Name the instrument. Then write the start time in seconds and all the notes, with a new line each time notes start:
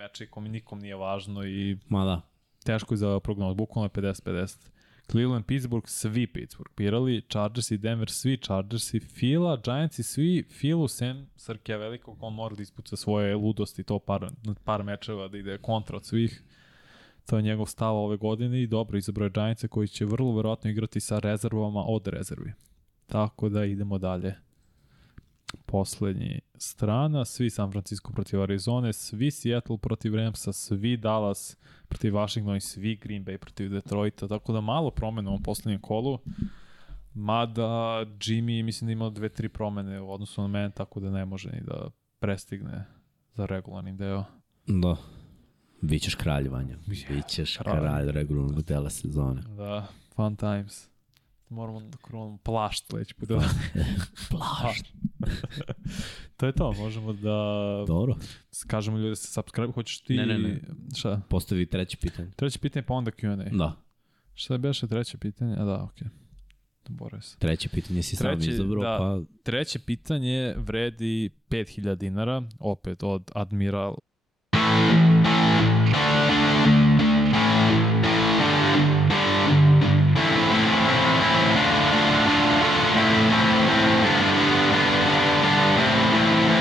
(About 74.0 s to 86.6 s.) distorted electric guitar
74.54 A2 E3 A3
74.89 A2 E3
75.24 A2 E3 A3
75.59 A2 E3
75.93 D3 A3 D4
76.29 D3 A3 D4
76.65 D3 A3
76.99 D3 A3
77.33 A2 E3 A3
77.70 A2 E3
78.03 A2 E3 A3
78.39 G2 D3 G3
78.74 G2 D3
79.10 G2 D3 G3
79.47 G2 D3
79.81 G2 D3
80.16 A2 E3 A3 C4 E4
80.50 A2 E3 A3 C4 E4
80.86 A2 E3 A3 C4 E4
81.20 A2 E3 A3 C4 E4
81.56 D3 A3 D4 F4
81.92 D3 A3 D4 F4
82.26 D3 A3 D4 F4
82.62 D3 A3 D4 F4
82.96 A2 E3 A3 C4 E4
83.31 A2 E3 A3 C4 E4
83.69 A2 E3 A3 C4 E4
84.02 G2 D3 G3 B3 D4
84.38 G2 D3 G3 B3 D4
84.72 G2 D3 G3 B3 D4
85.08 G2 D3 G3 B3 D4
85.42 G2 D3 G3 B3 D4
85.77 A2 E3 A3 C4 E4
86.12 A2 E3 A3 C4 E4
86.48 A2 E3 A3 C4 E4